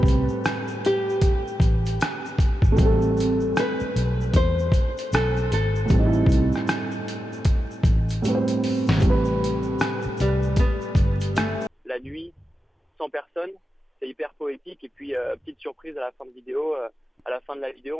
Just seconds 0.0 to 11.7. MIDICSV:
0, 0, Header, 1, 6, 480
1, 0, Start_track
1, 0, Key_signature, 0, "minor"
1, 0, Tempo, 779221
1, 1714, Time_signature, 4, 2, 24, 8
1, 7189, End_track
2, 0, Start_track
2, 0, Title_t, "Nylon-string guitar"
2, 0, Program_c, 0, 24
2, 0, Note_on_c, 0, 67, 79
2, 258, Note_off_c, 0, 67, 0
2, 531, Note_on_c, 0, 67, 107
2, 1458, Note_off_c, 0, 67, 0
2, 2214, Note_on_c, 0, 71, 98
2, 2684, Note_off_c, 0, 71, 0
2, 2687, Note_on_c, 0, 72, 107
2, 3165, Note_off_c, 0, 72, 0
2, 3167, Note_on_c, 0, 69, 84
2, 3400, Note_off_c, 0, 69, 0
2, 3408, Note_on_c, 0, 69, 87
2, 3857, Note_off_c, 0, 69, 0
2, 6290, Note_on_c, 0, 55, 90
2, 6506, Note_off_c, 0, 55, 0
2, 6526, Note_on_c, 0, 59, 104
2, 6999, Note_off_c, 0, 59, 0
2, 7001, Note_on_c, 0, 57, 90
2, 7189, Note_off_c, 0, 57, 0
2, 7189, End_track
3, 0, Start_track
3, 0, Title_t, "Upright piano"
3, 0, Program_c, 1, 0
3, 0, Control_c, 1, 64, 127
3, 0, Note_on_c, 1, 45, 66
3, 0, Note_on_c, 1, 55, 60
3, 0, Note_on_c, 1, 60, 62
3, 0, Note_on_c, 1, 71, 76
3, 1672, Note_off_c, 1, 45, 0
3, 1676, Note_on_c, 1, 57, 79
3, 1686, Note_off_c, 1, 55, 0
3, 1699, Note_off_c, 1, 60, 0
3, 1701, Note_on_c, 1, 55, 75
3, 1713, Note_off_c, 1, 71, 0
3, 1728, Note_on_c, 1, 60, 67
3, 1755, Note_on_c, 1, 69, 90
3, 3590, Note_off_c, 1, 57, 0
3, 3603, Note_off_c, 1, 55, 0
3, 3607, Note_on_c, 1, 45, 66
3, 3617, Note_off_c, 1, 60, 0
3, 3630, Note_off_c, 1, 69, 0
3, 3633, Note_on_c, 1, 55, 64
3, 3660, Note_on_c, 1, 60, 57
3, 3688, Note_on_c, 1, 63, 59
3, 3711, Note_off_c, 1, 63, 0
3, 3727, Note_on_c, 1, 64, 73
3, 5036, Note_off_c, 1, 45, 0
3, 5049, Note_off_c, 1, 55, 0
3, 5063, Note_off_c, 1, 60, 0
3, 5064, Note_on_c, 1, 45, 63
3, 5076, Note_on_c, 1, 55, 55
3, 5089, Note_on_c, 1, 60, 51
3, 5096, Note_off_c, 1, 64, 0
3, 5102, Note_on_c, 1, 71, 55
3, 5138, Note_off_c, 1, 71, 0
3, 5142, Note_on_c, 1, 72, 59
3, 5517, Note_off_c, 1, 45, 0
3, 5526, Note_on_c, 1, 45, 75
3, 5541, Note_off_c, 1, 55, 0
3, 5551, Note_on_c, 1, 55, 73
3, 5562, Note_off_c, 1, 60, 0
3, 5563, Control_c, 1, 64, 0
3, 5577, Note_on_c, 1, 48, 72
3, 5588, Note_off_c, 1, 72, 0
3, 5603, Note_on_c, 1, 71, 93
3, 5680, Control_c, 1, 64, 127
3, 7189, Note_off_c, 1, 45, 0
3, 7189, Note_off_c, 1, 48, 0
3, 7189, Note_off_c, 1, 55, 0
3, 7189, Note_off_c, 1, 71, 0
3, 7189, End_track
4, 0, Start_track
4, 0, Title_t, "Fingered electric bass"
4, 0, Program_c, 2, 33
4, 22, Note_on_c, 2, 36, 87
4, 167, Note_off_c, 2, 36, 0
4, 988, Note_on_c, 2, 33, 90
4, 1217, Note_off_c, 2, 33, 0
4, 1620, Note_on_c, 2, 32, 77
4, 1708, Note_off_c, 2, 32, 0
4, 1718, Note_on_c, 2, 33, 102
4, 2172, Note_off_c, 2, 33, 0
4, 2438, Note_on_c, 2, 35, 98
4, 2663, Note_off_c, 2, 35, 0
4, 2674, Note_on_c, 2, 40, 94
4, 2900, Note_off_c, 2, 40, 0
4, 3159, Note_on_c, 2, 35, 97
4, 3383, Note_off_c, 2, 35, 0
4, 3399, Note_on_c, 2, 32, 92
4, 3623, Note_off_c, 2, 32, 0
4, 3639, Note_on_c, 2, 33, 103
4, 3859, Note_off_c, 2, 33, 0
4, 3863, Note_on_c, 2, 36, 90
4, 4008, Note_off_c, 2, 36, 0
4, 4830, Note_on_c, 2, 33, 86
4, 5058, Note_off_c, 2, 33, 0
4, 5471, Note_on_c, 2, 32, 80
4, 5554, Note_off_c, 2, 32, 0
4, 5561, Note_on_c, 2, 33, 92
4, 6013, Note_off_c, 2, 33, 0
4, 6285, Note_on_c, 2, 36, 93
4, 6507, Note_off_c, 2, 36, 0
4, 6749, Note_on_c, 2, 31, 88
4, 7117, Note_off_c, 2, 31, 0
4, 7189, End_track
5, 0, Start_track
5, 0, Title_t, "Muted fingered electric bass strokes"
5, 2349, Note_on_c, 9, 29, 45
5, 2411, Note_off_c, 9, 29, 0
5, 6194, Note_on_c, 9, 29, 45
5, 6255, Note_off_c, 9, 29, 0
5, 7189, End_track
6, 0, Start_track
6, 0, Title_t, "Drums"
6, 18, Note_on_c, 9, 36, 86
6, 35, Note_on_c, 9, 82, 52
6, 51, Note_on_c, 9, 42, 70
6, 79, Note_off_c, 9, 36, 0
6, 96, Note_off_c, 9, 82, 0
6, 113, Note_off_c, 9, 42, 0
6, 177, Note_on_c, 9, 82, 46
6, 238, Note_off_c, 9, 82, 0
6, 273, Note_on_c, 9, 82, 65
6, 281, Note_on_c, 9, 37, 110
6, 283, Note_on_c, 9, 42, 84
6, 334, Note_off_c, 9, 82, 0
6, 343, Note_off_c, 9, 37, 0
6, 345, Note_off_c, 9, 42, 0
6, 417, Note_on_c, 9, 82, 55
6, 479, Note_off_c, 9, 82, 0
6, 522, Note_on_c, 9, 42, 63
6, 584, Note_off_c, 9, 42, 0
6, 675, Note_on_c, 9, 82, 41
6, 737, Note_off_c, 9, 82, 0
6, 748, Note_on_c, 9, 42, 84
6, 750, Note_on_c, 9, 36, 97
6, 755, Note_on_c, 9, 82, 61
6, 809, Note_off_c, 9, 42, 0
6, 811, Note_off_c, 9, 36, 0
6, 817, Note_off_c, 9, 82, 0
6, 908, Note_on_c, 9, 82, 42
6, 970, Note_off_c, 9, 82, 0
6, 985, Note_on_c, 9, 36, 90
6, 993, Note_on_c, 9, 82, 53
6, 995, Note_on_c, 9, 42, 62
6, 1046, Note_off_c, 9, 36, 0
6, 1054, Note_off_c, 9, 82, 0
6, 1057, Note_off_c, 9, 42, 0
6, 1144, Note_on_c, 9, 82, 51
6, 1149, Note_on_c, 9, 42, 50
6, 1205, Note_off_c, 9, 82, 0
6, 1211, Note_off_c, 9, 42, 0
6, 1234, Note_on_c, 9, 82, 74
6, 1239, Note_on_c, 9, 42, 83
6, 1247, Note_on_c, 9, 37, 108
6, 1296, Note_off_c, 9, 82, 0
6, 1301, Note_off_c, 9, 42, 0
6, 1309, Note_off_c, 9, 37, 0
6, 1390, Note_on_c, 9, 82, 55
6, 1452, Note_off_c, 9, 82, 0
6, 1469, Note_on_c, 9, 36, 90
6, 1479, Note_on_c, 9, 42, 76
6, 1531, Note_off_c, 9, 36, 0
6, 1540, Note_off_c, 9, 42, 0
6, 1614, Note_on_c, 9, 36, 84
6, 1624, Note_on_c, 9, 82, 46
6, 1676, Note_off_c, 9, 36, 0
6, 1686, Note_off_c, 9, 82, 0
6, 1705, Note_on_c, 9, 82, 66
6, 1715, Note_on_c, 9, 36, 112
6, 1718, Note_on_c, 9, 42, 79
6, 1766, Note_off_c, 9, 82, 0
6, 1777, Note_off_c, 9, 36, 0
6, 1779, Note_off_c, 9, 42, 0
6, 1859, Note_on_c, 9, 82, 52
6, 1920, Note_off_c, 9, 82, 0
6, 1952, Note_on_c, 9, 82, 51
6, 1973, Note_on_c, 9, 42, 72
6, 2014, Note_off_c, 9, 82, 0
6, 2035, Note_off_c, 9, 42, 0
6, 2097, Note_on_c, 9, 82, 44
6, 2158, Note_off_c, 9, 82, 0
6, 2194, Note_on_c, 9, 82, 67
6, 2200, Note_on_c, 9, 37, 103
6, 2201, Note_on_c, 9, 42, 82
6, 2255, Note_off_c, 9, 82, 0
6, 2261, Note_off_c, 9, 37, 0
6, 2263, Note_off_c, 9, 42, 0
6, 2340, Note_on_c, 9, 82, 52
6, 2401, Note_off_c, 9, 82, 0
6, 2442, Note_on_c, 9, 42, 64
6, 2504, Note_off_c, 9, 42, 0
6, 2592, Note_on_c, 9, 82, 42
6, 2654, Note_off_c, 9, 82, 0
6, 2671, Note_on_c, 9, 36, 88
6, 2671, Note_on_c, 9, 42, 85
6, 2674, Note_on_c, 9, 82, 60
6, 2732, Note_off_c, 9, 36, 0
6, 2733, Note_off_c, 9, 42, 0
6, 2735, Note_off_c, 9, 82, 0
6, 2827, Note_on_c, 9, 82, 41
6, 2889, Note_off_c, 9, 82, 0
6, 2906, Note_on_c, 9, 36, 90
6, 2915, Note_on_c, 9, 82, 54
6, 2917, Note_on_c, 9, 42, 63
6, 2968, Note_off_c, 9, 36, 0
6, 2976, Note_off_c, 9, 82, 0
6, 2979, Note_off_c, 9, 42, 0
6, 3064, Note_on_c, 9, 82, 52
6, 3072, Note_on_c, 9, 42, 54
6, 3126, Note_off_c, 9, 82, 0
6, 3134, Note_off_c, 9, 42, 0
6, 3155, Note_on_c, 9, 82, 74
6, 3163, Note_on_c, 9, 42, 89
6, 3170, Note_on_c, 9, 37, 109
6, 3216, Note_off_c, 9, 82, 0
6, 3225, Note_off_c, 9, 42, 0
6, 3232, Note_off_c, 9, 37, 0
6, 3307, Note_on_c, 9, 82, 53
6, 3369, Note_off_c, 9, 82, 0
6, 3400, Note_on_c, 9, 42, 75
6, 3462, Note_off_c, 9, 42, 0
6, 3546, Note_on_c, 9, 82, 49
6, 3607, Note_off_c, 9, 82, 0
6, 3623, Note_on_c, 9, 82, 61
6, 3636, Note_on_c, 9, 36, 116
6, 3637, Note_on_c, 9, 42, 76
6, 3685, Note_off_c, 9, 82, 0
6, 3697, Note_off_c, 9, 36, 0
6, 3699, Note_off_c, 9, 42, 0
6, 3776, Note_on_c, 9, 82, 52
6, 3837, Note_off_c, 9, 82, 0
6, 3859, Note_on_c, 9, 36, 92
6, 3874, Note_on_c, 9, 82, 51
6, 3892, Note_on_c, 9, 42, 72
6, 3920, Note_off_c, 9, 36, 0
6, 3936, Note_off_c, 9, 82, 0
6, 3954, Note_off_c, 9, 42, 0
6, 4018, Note_on_c, 9, 82, 45
6, 4038, Note_on_c, 9, 37, 36
6, 4080, Note_off_c, 9, 82, 0
6, 4099, Note_off_c, 9, 37, 0
6, 4111, Note_on_c, 9, 82, 71
6, 4121, Note_on_c, 9, 37, 111
6, 4123, Note_on_c, 9, 42, 83
6, 4173, Note_off_c, 9, 82, 0
6, 4183, Note_off_c, 9, 37, 0
6, 4185, Note_off_c, 9, 42, 0
6, 4259, Note_on_c, 9, 82, 49
6, 4321, Note_off_c, 9, 82, 0
6, 4363, Note_on_c, 9, 42, 61
6, 4424, Note_off_c, 9, 42, 0
6, 4514, Note_on_c, 9, 82, 40
6, 4575, Note_off_c, 9, 82, 0
6, 4587, Note_on_c, 9, 42, 80
6, 4591, Note_on_c, 9, 36, 97
6, 4592, Note_on_c, 9, 82, 62
6, 4649, Note_off_c, 9, 42, 0
6, 4652, Note_off_c, 9, 36, 0
6, 4653, Note_off_c, 9, 82, 0
6, 4750, Note_on_c, 9, 82, 42
6, 4811, Note_off_c, 9, 82, 0
6, 4826, Note_on_c, 9, 36, 96
6, 4833, Note_on_c, 9, 82, 54
6, 4835, Note_on_c, 9, 42, 62
6, 4888, Note_off_c, 9, 36, 0
6, 4895, Note_off_c, 9, 82, 0
6, 4897, Note_off_c, 9, 42, 0
6, 4982, Note_on_c, 9, 82, 53
6, 4993, Note_on_c, 9, 42, 51
6, 5044, Note_off_c, 9, 82, 0
6, 5054, Note_off_c, 9, 42, 0
6, 5074, Note_on_c, 9, 82, 74
6, 5083, Note_on_c, 9, 42, 90
6, 5136, Note_off_c, 9, 82, 0
6, 5144, Note_off_c, 9, 42, 0
6, 5223, Note_on_c, 9, 42, 54
6, 5228, Note_on_c, 9, 82, 53
6, 5284, Note_off_c, 9, 42, 0
6, 5290, Note_off_c, 9, 82, 0
6, 5320, Note_on_c, 9, 46, 52
6, 5382, Note_off_c, 9, 46, 0
6, 5462, Note_on_c, 9, 82, 47
6, 5476, Note_on_c, 9, 38, 83
6, 5523, Note_off_c, 9, 82, 0
6, 5537, Note_off_c, 9, 38, 0
6, 5543, Note_on_c, 9, 82, 63
6, 5557, Note_on_c, 9, 36, 113
6, 5558, Note_on_c, 9, 42, 74
6, 5604, Note_off_c, 9, 82, 0
6, 5618, Note_off_c, 9, 36, 0
6, 5619, Note_off_c, 9, 42, 0
6, 5698, Note_on_c, 9, 82, 53
6, 5759, Note_off_c, 9, 82, 0
6, 5815, Note_on_c, 9, 42, 67
6, 5877, Note_off_c, 9, 42, 0
6, 5931, Note_on_c, 9, 82, 46
6, 5993, Note_off_c, 9, 82, 0
6, 6031, Note_on_c, 9, 82, 66
6, 6044, Note_on_c, 9, 37, 103
6, 6046, Note_on_c, 9, 42, 86
6, 6092, Note_off_c, 9, 82, 0
6, 6105, Note_off_c, 9, 37, 0
6, 6107, Note_off_c, 9, 42, 0
6, 6173, Note_on_c, 9, 82, 49
6, 6235, Note_off_c, 9, 82, 0
6, 6266, Note_on_c, 9, 82, 54
6, 6284, Note_on_c, 9, 42, 65
6, 6327, Note_off_c, 9, 82, 0
6, 6346, Note_off_c, 9, 42, 0
6, 6423, Note_on_c, 9, 82, 40
6, 6485, Note_off_c, 9, 82, 0
6, 6507, Note_on_c, 9, 42, 86
6, 6509, Note_on_c, 9, 82, 60
6, 6510, Note_on_c, 9, 36, 89
6, 6568, Note_off_c, 9, 42, 0
6, 6570, Note_off_c, 9, 82, 0
6, 6572, Note_off_c, 9, 36, 0
6, 6661, Note_on_c, 9, 82, 38
6, 6722, Note_off_c, 9, 82, 0
6, 6745, Note_on_c, 9, 36, 88
6, 6750, Note_on_c, 9, 82, 54
6, 6754, Note_on_c, 9, 42, 58
6, 6807, Note_off_c, 9, 36, 0
6, 6811, Note_off_c, 9, 82, 0
6, 6816, Note_off_c, 9, 42, 0
6, 6901, Note_on_c, 9, 82, 52
6, 6908, Note_on_c, 9, 42, 51
6, 6963, Note_off_c, 9, 82, 0
6, 6970, Note_off_c, 9, 42, 0
6, 6996, Note_on_c, 9, 82, 73
6, 7001, Note_on_c, 9, 42, 88
6, 7009, Note_on_c, 9, 37, 103
6, 7058, Note_off_c, 9, 82, 0
6, 7063, Note_off_c, 9, 42, 0
6, 7070, Note_off_c, 9, 37, 0
6, 7152, Note_on_c, 9, 82, 56
6, 7189, Note_off_c, 9, 82, 0
6, 7189, End_track
0, 0, End_of_file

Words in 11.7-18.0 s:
la nuit, sans personne, c'est hyper poétique. Et puis, petite surprise à la fin de vidéo, à la fin de la vidéo,